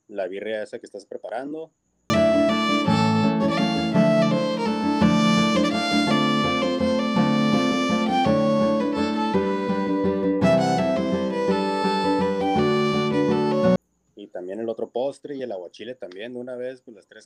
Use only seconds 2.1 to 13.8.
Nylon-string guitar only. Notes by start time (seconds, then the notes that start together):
2.14 A3 D4 E4 A4
2.32 A3 D4 E4 A4
2.48 A3 D4 E4 A4
2.69 A3 D4 E4 A4
2.86 A2 E3 A3 C#4 E4 A4
3.23 A3 C#4 E4 A4
3.42 A3 C#4 E4 A4
3.59 A3 C#4 E4 A4
3.76 A3 C#4 E4 A4
3.94 D3 F3 A3 D4 E4 A4
4.30 A3 D4 E4 A4
4.66 A3 D4 E4 A4
4.82 A3 D4 E4 A4
5.01 D3 F3 A3 D4 E4 A4
5.36 A3 D4 E4 A4
5.55 A3 D4 E4 A4
5.73 A3 D4 E4 A4
5.91 A3 D4 E4 A4
6.06 D3 A3 C4 F4 A4
6.43 A3 C4 F4 A4
6.62 C4 F4 A4
6.80 A3 C4 F4 A4
7.16 D3 A3 C4 F4 A4
7.52 A3 C4 F4 A4
7.71 C4 F4 A4
7.89 A3 C4 F4 A4
8.09 C4 F4 A4
8.26 D3 A3 D4 E4 A4
8.60 A3 D4 E4 A4
8.80 D4 E4 A4
8.96 A3 D4 E4 A4
9.34 G3 D4 G4 B4
9.68 G3 D4 G4 B4
9.86 D4 G4 B4
10.04 G3 D4 G4 B4
10.23 D4 G4 B4
10.41 C3 E3 G3 C4 E4 A4
10.77 G3 C4 E4 A4
10.96 G3 C4 E4 A4
11.12 G3 C4 E4 A4
11.47 G3 D4 G4 B4
11.84 G3 D4 G4 B4
12.04 D4 G4 B4
12.19 G3 D4 G4 B4
12.39 D4 G4 B4
12.55 D3 A3 D4 F#4 A4
12.92 A3 D4 F#4 A4
13.11 D4 F#4 A4
13.28 A3 D4 F#4 A4
13.63 B2 F#3 B3 D4 F#4 C#5